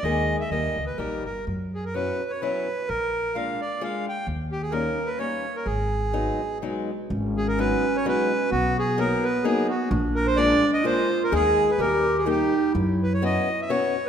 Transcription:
X:1
M:3/4
L:1/16
Q:"Swing" 1/4=128
K:G#m
V:1 name="Accordion"
d3 e d3 B A2 A2 | z2 G A B3 c B4 | A4 ^e2 =d2 e2 =g2 | z2 =G ^G A3 B c3 A |
G8 z4 | z2 G A B3 c B4 | F2 G2 A2 B2 G2 F2 | z2 A ^B =d3 ^d B3 A |
G3 B A3 G =G4 | z2 B c d3 e c3 z |]
V:2 name="Clarinet"
z12 | z12 | z12 | z12 |
z12 | C12 | B,12 | =D8 ^E4 |
G4 =G4 D4 | E8- E2 z2 |]
V:3 name="Steel-string acoustic guitar"
[G,A,DG]4 [=G,A,D=G]2 z2 [G,A,DG]2 z2 | z4 [F,B,CE]2 z2 [F,B,CE]2 z2 | z4 [G,A,=D^E]2 z2 [G,A,DE]2 z2 | z4 [=G,A,CD]2 z2 [G,A,CD]2 z2 |
z4 [F,G,B,D]2 z2 [F,G,B,D]2 z2 | z4 [F,G,B,D]2 z2 [F,G,B,D]2 z2 | z4 [F,A,B,D]2 z2 [F,A,B,D]2 z2 | z4 [G,A,=D^E]2 z2 [G,A,DE]2 z2 |
[G,A,DG]4 [=G,A,D=G]2 z2 [G,A,DG]2 z2 | z4 [B,CEF]2 z2 [B,CEF]2 z2 |]
V:4 name="Upright bass" clef=bass
D,,4 D,,2 C,,2 A,,,2 =G,,,2 | F,,8 z4 | A,,,8 z4 | D,,8 z4 |
G,,,8 z4 | G,,,8 z4 | B,,,8 z4 | A,,,8 z4 |
D,,4 D,,8 | F,,8 z4 |]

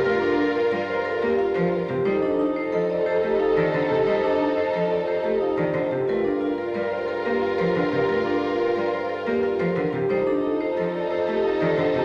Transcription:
X:1
M:6/4
L:1/8
Q:1/4=179
K:Gm
V:1 name="Marimba"
B A z B d c B G f c z G | c A z c e d c G f d c G | c A z c e d c G f d c G | B A z B d c B G f c B G |
B A z B d c B G f c B G | c A z c e d c G f d c G |]
V:2 name="Clarinet"
B B B B B B B B B B B z | A A A A A A A A A A A A | A A A A A A A A A A A z | B B B B B B B B B B B B |
B B B B B B B B B B B z | A A A A A A A A A A A A |]
V:3 name="Violin section"
[FB]8- [FB]3 z | [EA]12- | [EA]8- [EA]3 z | [FB]12- |
[FB]8- [FB]3 z | [EA]12 |]
V:4 name="Vibraphone"
F D F z B z A z F z3 | E D E z A z G z E z3 | E D E z A z G z E z3 | F D F z B z A z F A z2 |
F D F z B z A z F A z2 | E D E z A z G z E G z2 |]
V:5 name="Cello" clef=bass
A, z3 G, z2 B, z F, z C, | G, z3 F, z2 A, z E, D, C, | G, z3 F, z2 A, z E, D, C, | A, z3 G, z2 B, z F, D, C, |
A, z3 G, z2 B, z F, D, C, | G, z3 F, z2 A, z E, D, C, |]
V:6 name="Bassoon" clef=bass
G,,12 | F,,12- | F,,12 | G,,12- |
G,,12 | F,,12 |]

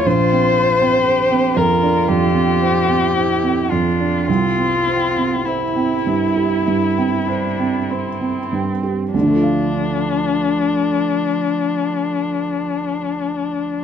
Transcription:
X:1
M:4/4
L:1/16
Q:1/4=51
K:Dm
V:1 name="Violin"
c6 B2 G6 F2 | F4 E8- E2 z2 | D16 |]
V:2 name="Cello"
F4 G2 F6 E2 D2 | C4 E6 D2 C4 | F,16 |]
V:3 name="Felt piano"
B,,, C c C c C F,, D F,, C c C c C F,, D | C,, C c C c C G,, G G,, C c C c C G,, G | [D,,D,A,Ff]16 |]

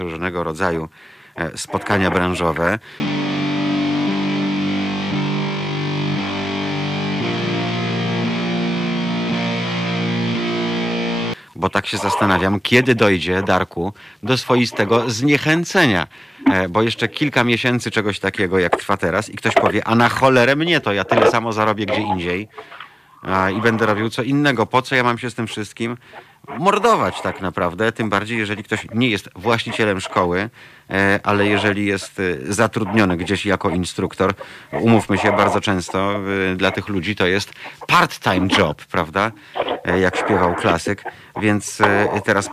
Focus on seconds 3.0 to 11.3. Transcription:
X:1
M:6/8
L:1/8
Q:3/8=58
K:Gm
V:1 name="Distorted electric guitar" clef=bass
[G,,D,G,]3 [G,,D,G,]3 | [G,,D,G,]3 [G,,D,G,]3 | [B,,F,B,]3 [B,,F,B,]3 | [B,,F,B,]3 [B,,F,B,]3 |]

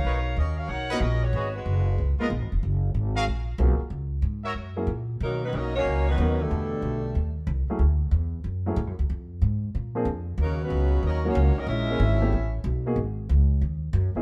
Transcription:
X:1
M:4/4
L:1/8
Q:"Swing" 1/4=186
K:F#
V:1 name="Trumpet section"
[DABc] z4 [DABd] z2 | [FGBd] z4 [EABd] z2 | z3 [FGAe] z4 | z3 [FAc=e] z4 |
[K:B] z8 | z8 | z8 | z8 |
z8 | z8 | z8 |]
V:2 name="Saxophone section"
[DAce]2 [CFAd] [CFAe] [DAcf]2 [CFAd] [B,FGc]- | [B,FGc] [G,DFB]4 z3 | z8 | z8 |
[K:B] [F,CDA] [F,CDB] [CFAd] [A,DFc]2 [F,CDB]2 [=G,=DE=A]- | [=G,=DE=A]4- [G,DEA] z3 | z8 | z8 |
[F,CDA] [F,CDB]3 [CFAd] [A,DFc]2 [CFAd] | [CGAe]6 z2 | z8 |]
V:3 name="Grand piano"
z4 z [A,B,CDF] z2 | z4 z [G,A,B,DE] z2 | z6 [F,A,CEG] z | z4 z [F,A,C=EG] z2 |
[K:B] z6 [F,B,CDA] z | z6 z [F,=A,CEG] | z4 z [F,=A,CEG] z2 | z4 z [^E,A,=C=DG] z2 |
z4 z [F,A,CDF] z2 | z [G,A,CEG] z [=A,B,CE=G] z3 [^A,B,DF^G] | z6 z [B,CDEG] |]
V:4 name="Trombone section" clef=bass
z8 | z8 | z8 | z8 |
[K:B] [D,F,A,] [D,F,B,] [F,A,D] [F,A,C]2 [D,F,B,]2 [B,,=D,=A,]- | [B,,=D,=A,]4- [B,,D,A,] z3 | z8 | z8 |
[C,F,A,] [C,F,B,]3 [F,A,D] [F,A,C]2 [F,A,D] | [G,CE]6 z2 | z8 |]
V:5 name="Upright bass" clef=bass
B,,,2 D,,2 B,,,2 A,,,2 | G,,,2 F,,,2 C,, z (3A,,, G,,, E,,, | F,,,2 G,,,2 A,,,2 B,,, z | C,,2 G,,2 F,,2 A,,2 |
[K:B] B,,2 B,,,2 C,,2 D,,2 | E,,2 B,,,2 D,,2 =C,, z | =D,,2 E,,2 F,,2 (3=A,, F,, D,, | =F,,2 _A,,2 ^A,,2 ^E,,2 |
D,,2 C,,2 D,,2 C,, z | A,,,2 G,,,2 =A,,,2 B,,,2 | G,,,2 C,,2 D,,2 F,, z |]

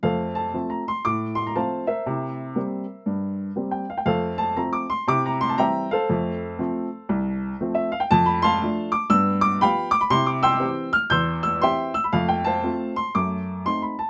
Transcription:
X:1
M:4/4
L:1/16
Q:"Swing" 1/4=119
K:F
V:1 name="Upright piano"
[Acf]2 a3 b c'2 d'2 c' b [cfa]2 [Bce]2- | [Bce]12- [Bce] g f g | [Acf]2 a2 b d' c'2 d' b c' a [egb]2 [Acf]2- | [Acf]12- [Acf] e f g |
[K:C] a b [fac']4 d'2 e'2 d'2 [fgb]2 d' b | c' d' [gc'e']4 f'2 [c'e'g']2 e'2 [egc']2 e' b | f g [cfa]4 c'2 d'4 c' b a2 |]
V:2 name="Upright piano"
[F,,A,]4 [F,A,C]4 A,,4 [F,A,C]4 | [C,E]4 [G,B,C]4 G,,4 [G,B,C]4 | [F,,A,]4 [F,A,C]4 [C,E]4 [E,G,C]4 | [F,,A,]4 [F,A,C]4 C,,4 [F,A,C]4 |
[K:C] F,,4 [F,A,D]4 [G,,B,]4 [F,B,G]4 | [C,E]4 [E,CG]4 E,,4 [E,CG]4 | [F,,A,]4 [A,CF]4 [^F,,A,]4 [A,C^D]4 |]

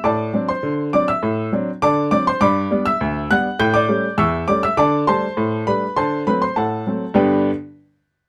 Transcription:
X:1
M:2/4
L:1/16
Q:1/4=101
K:G
V:1 name="Upright piano"
[dad']3 [cc']3 [dd'] [ee']- | [ee']2 z2 [dad']2 [dd'] [cc'] | [dbd']3 [ee']3 [ff']2 | [gg'] [dd']3 [e^c'e']2 [dd'] [ee'] |
[dad']2 [cac']4 [Bb]2 | [cac']2 [Bb] [cc'] [Afa]4 | [G,,D,B,DGBg]2 z6 |]
V:2 name="Upright piano" clef=bass
A,,2 [F,CD]2 D,2 [F,CD]2 | A,,2 [F,CD]2 D,2 [F,CD]2 | G,,2 [G,B,D]2 D,,2 [G,B,D]2 | A,,2 [G,A,^C]2 E,,2 [G,A,C]2 |
D,2 [G,A,D]2 A,,2 [G,A,D]2 | D,2 [F,A,C]2 A,,2 [F,A,C]2 | z8 |]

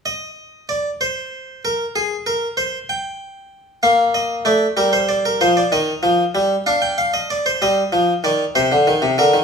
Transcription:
X:1
M:6/8
L:1/16
Q:3/8=64
K:Eb
V:1 name="Harpsichord"
e4 d2 c4 B2 | A2 B2 c2 g6 | f2 e2 d2 B c d B c d | e6 f g f e d c |
e4 d2 c4 B2 |]
V:2 name="Harpsichord" clef=bass
z12 | z12 | B,4 =A,2 G,4 F,2 | E,2 F,2 G,2 D6 |
G,2 F,2 E,2 C, D, E, C, D, E, |]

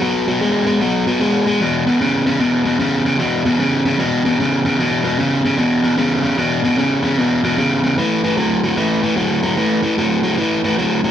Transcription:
X:1
M:4/4
L:1/8
Q:"Swing" 1/4=151
K:E
V:1 name="Overdriven electric guitar" clef=bass
[B,,F,] [B,,F,] [B,,G,] [B,,G,] [B,,F,] [B,,F,] [B,,G,] [B,,G,] | [E,,B,,] [E,,B,,] [E,,C,] [E,,C,] [E,,B,,] [E,,B,,] [E,,C,] [E,,C,] | [E,,B,,] [E,,B,,] [E,,C,] [E,,C,] [E,,B,,] [E,,B,,] [E,,C,] [E,,C,] | [E,,B,,] [E,,B,,] [E,,C,] [E,,C,] [E,,B,,] [E,,B,,] [E,,C,] [E,,C,] |
[E,,B,,] [E,,B,,] [E,,C,] [E,,C,] [E,,B,,] [E,,B,,] [E,,C,] [E,,C,] | [A,,E,] [A,,E,] [A,,F,] [A,,F,] [A,,E,] [A,,E,] [A,,F,] [A,,F,] | [A,,E,] [A,,E,] [A,,F,] [A,,F,] [A,,E,] [A,,E,] [A,,F,] [A,,F,] |]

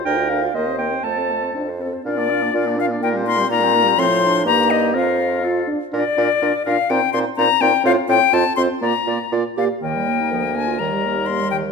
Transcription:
X:1
M:2/4
L:1/16
Q:1/4=123
K:Bb
V:1 name="Flute"
B d B d B c B c | A c A c A c A c | d6 f2 | g2 c'2 b4 |
c'4 b2 e2 | f6 z2 | d6 f2 | g2 c'2 b2 g2 |
f2 g2 a2 c'2 | b4 z2 f2 | [K:Eb] g6 a2 | b4 c'2 g2 |]
V:2 name="Oboe"
B4 c4 | A6 z2 | f d f d f d f d | B c B c B c B c |
c4 G4 | B4 A2 z2 | B2 B2 B2 B2 | c2 c2 c2 c2 |
c2 c2 c2 c2 | d2 d2 d2 d2 | [K:Eb] B8- | B8 |]
V:3 name="Clarinet"
g2 f2 e2 g2 | a4 z4 | F D F D F D F D | E C E C E C E C |
C2 D2 E4 | F4 F2 z2 | F2 F2 F2 F2 | E2 E2 E2 E2 |
F2 F2 F2 F2 | F2 F2 F2 G2 | [K:Eb] E, G, B, E F, B, D F | E, G, B, E B, G, E, G, |]
V:4 name="French horn"
D F D F B, C B, C | A, C A, C D2 C2 | D B, D B, D B, D B, | B, G, B, G, B, G, B, G, |
F,4 B,4 | C4 F2 D2 | D2 D2 D2 D2 | C2 C2 C2 C2 |
C2 C2 C2 C2 | B,2 B,2 B,2 B,2 | [K:Eb] B,8 | G,8 |]
V:5 name="Bassoon" clef=bass
D,,4 E,,4 | F,,4 F,,4 | B,,4 B,,4 | B,,4 B,,4 |
A,,4 G,,4 | F,,6 z2 | B,,2 B,,2 B,,2 B,,2 | B,,2 B,,2 B,,2 B,,2 |
A,,2 A,,2 F,,2 F,,2 | B,,2 B,,2 B,,2 B,,2 | [K:Eb] E,,4 D,,4 | E,,8 |]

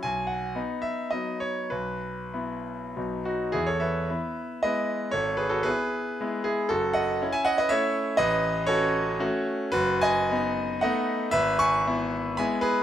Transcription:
X:1
M:3/4
L:1/16
Q:1/4=114
K:E
V:1 name="Grand piano"
g2 f4 e2 d2 c2 | B8- B2 [DF]2 | [EG] [Ac] [Be]6 [Bd]4 | [Ac]2 [GB] [FA] [GB]6 [EG]2 |
[FA]2 [df]3 [eg] [df] [Bd] [ce]4 | [Bd]4 [Ac]6 z2 | [FB]2 [dg]6 [df]4 | [Be]2 [gc']6 [gb]2 [GB]2 |]
V:2 name="Grand piano"
B,,,4 [B,D]4 [F,B,D]4 | B,,,4 [B,E]4 [B,,,F,B,D]4 | E,,4 [B,E]4 [G,B,E]4 | G,,,4 [B,E]4 [G,B,E]4 |
F,,,4 [CE]4 [A,CE]4 | A,,,4 [CF]4 [A,CF]4 | F,,,4 [B,D]4 [A,B,D]4 | G,,,4 [B,E]4 [G,B,E]4 |]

